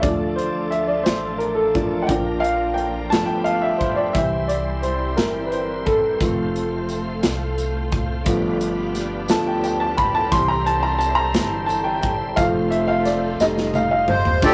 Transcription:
Already playing: A3
0.02 D2 F3 A3 D4 F4 A4 D5, kick, closed hi-hat
0.36 C5, closed hi-hat
0.71 E5, closed hi-hat
0.87 D5
1.03 A1 C5, snare, closed hi-hat
1.38 A#4, closed hi-hat
1.55 A4
1.74 F3 A3 D4, kick, closed hi-hat
2.02 F#5
2.07 A#1 F3 A#3 D4 F4 A#4 G5, kick, closed hi-hat
2.40 F5
2.44 closed hi-hat
2.74 G5, closed hi-hat
3.10 G1 F3 G3 A3 B3 F4 A5, snare, closed hi-hat
3.14 B3 D4 B4
3.25 G5 A5
3.44 F5, closed hi-hat
3.62 E5
3.78 C5, kick, closed hi-hat
3.96 D5
4.13 C2 E3 G3 C4 E4 G4 C5 E5, kick, closed hi-hat
4.48 D5, closed hi-hat
4.82 C5, closed hi-hat
5.17 G1 A#4, snare, closed hi-hat
5.47 B4
5.51 C5, closed hi-hat
5.86 A4, kick, closed hi-hat
6.20 F1 F3 A3 C4 F4 A4, kick, closed hi-hat, tambourine
6.56 closed hi-hat
6.89 closed hi-hat, tambourine
7.23 C2, snare, closed hi-hat, tambourine
7.58 closed hi-hat, tambourine
7.92 kick, closed hi-hat
8.24 G1 F3 G3 A3 B3 D4 F4 G4 B4, kick, closed hi-hat, tambourine
8.28 B3
8.61 closed hi-hat
8.95 snare, closed hi-hat, tambourine
9.28 D2 F3 A3 B3 A5, snare, closed hi-hat, tambourine
9.47 G5
9.64 G5, closed hi-hat, tambourine
9.80 A5
9.97 B5, kick, closed hi-hat
10.15 A5
10.31 C2 E3 G3 C4 E4 C5 C6, kick, closed hi-hat, tambourine
10.48 A#5
10.66 A5, closed hi-hat
10.83 A#5
10.99 A5, closed hi-hat, tambourine
11.15 A#5
11.34 G1, snare, closed hi-hat, tambourine
11.66 A5, closed hi-hat, tambourine
11.84 G5
12.01 G5, kick, closed hi-hat
12.36 F1 F3 A3 C4 F4 A4 F5, kick, closed hi-hat, tambourine
12.70 E5, closed hi-hat
12.88 F5
13.05 D5, snare, closed hi-hat, tambourine
13.40 F1 G3 A3 D#4 D#5, snare, tambourine
13.58 snare
13.74 F5, high tom, tambourine
13.91 F5
14.08 C5, mid tom
14.25 floor tom
14.42 F1 A3 D4 F4 G4 A4 C5 D5, kick, crash, tambourine

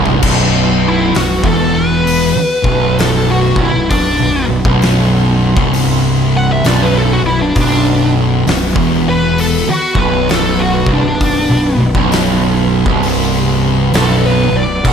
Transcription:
Already playing: C1 C2 B3 E4 B4
0.06 floor tom
0.22 B0 B1 B3 F#4 B4, kick, crash
0.89 E4
1.14 B0 B1 F#4, snare, open hi-hat
1.43 E1 E2 A4, kick
1.76 B4
2.07 open hi-hat
2.36 muted distorted electric guitar stroke, muted fingered electric bass stroke
2.63 B0 B1, kick
2.99 A4, snare, open hi-hat
3.31 F#4
3.54 C1 C2, kick
3.61 E4
3.73 B0 B1
3.90 D4, kick, open hi-hat
4.19 B0 B1
4.47 B0 B1
4.64 B0 B1, kick
4.82 snare, open hi-hat
5.56 C1 C2, kick
5.74 open hi-hat
6.37 F#5
6.52 E5
6.64 B0 B1 D5, snare, open hi-hat
6.82 B4
6.98 A4
7.13 F#4
7.22 B0 B1
7.26 E4
7.42 D4
7.56 B0 B1 D4, kick, open hi-hat
8.47 B0 B1, snare, open hi-hat
8.76 E1 E2, kick
9.09 B4
9.38 A4, open hi-hat
9.68 F#4, muted distorted electric guitar stroke, muted fingered electric bass stroke
9.95 B0 B1 B4, kick
10.29 A4, snare, open hi-hat
10.59 F#4
10.86 C1 C2, kick
10.93 D4
11.04 B0 B1
11.21 kick, open hi-hat
11.49 B0 B1
11.76 B0 B1
11.94 B0 B1, kick
12.12 snare, open hi-hat
12.86 C1 C2, kick
13.03 open hi-hat
13.94 B0 B1 A4, snare, open hi-hat
14.26 B4
14.50 B0 B1
14.57 D5
14.85 B0 B1 E4 F#5, kick, crash

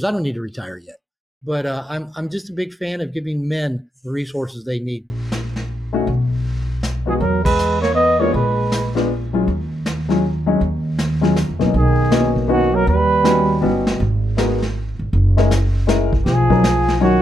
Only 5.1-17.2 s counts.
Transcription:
Already playing: A#1
5.32 snare, hi-hat pedal
5.56 snare
5.93 A3 C#4 D#4 F#4
6.07 B1, brush sweep, kick
6.83 snare, hi-hat pedal
7.06 F3 G#3 B3 D#4 F#4 G#4
7.19 E2 F#3 A#4, brush sweep, kick
7.43 G#3 B4, kick, ride
7.58 hi-hat pedal
7.81 A#3 C#5, snare
7.94 B3 D#5
8.19 G#3 A#3 B3 D4 F4 C#5
8.32 A#1 G#3 B4, brush sweep, kick
8.72 snare, hi-hat pedal
8.95 G#3 B3 D4 F4, snare
9.33 F#3 G#3 C#4 F4
9.48 D#2, brush sweep, kick
9.86 snare, hi-hat pedal
10.09 F#3 G#3 C#4 F4, snare
10.46 F#3 G#3 C#4 D#4
10.61 D#2, brush sweep, kick
10.99 snare, hi-hat pedal
11.21 F#3 G#3 C#4 F4, snare
11.36 snare, hi-hat pedal
11.49 F2
11.59 C#2 B2 F#3 A#3 C#4 D#4, snare
11.74 B1 D#3 G#4, brush sweep, kick
12.11 A#3 B3 C#4 D#4 F#4, snare, hi-hat pedal
12.36 kick
12.48 D#3 A#3 B3 C#4 D#4 F#4
12.72 F#3 A#4
12.87 D#2 G3 B4, brush sweep, kick
13.24 G3 B3 C#4 D#4 F#4, snare, hi-hat pedal
13.61 G1 G3 B3 C#4 D#4 F#4
13.87 snare
14.00 G#1, brush sweep, kick
14.37 G#3 B3 D#4 F#4 A#4, snare, hi-hat pedal
14.62 snare
14.99 G#1
15.13 F#1, brush sweep, kick
15.37 G#3 C#4 D#4 E4 A#4, snare
15.51 snare, hi-hat pedal
15.87 G#3 C#4 D#4 E4 A#4, snare, hi-hat pedal
16.13 kick
16.24 B1 F3 G#4, brush sweep, kick, snare
16.49 F#3 C#4 D#4 F4 A#4, kick
16.64 snare, hi-hat pedal
16.88 snare
17.00 D#3 F#3 C#4 D#4 F4 F#4 C#5

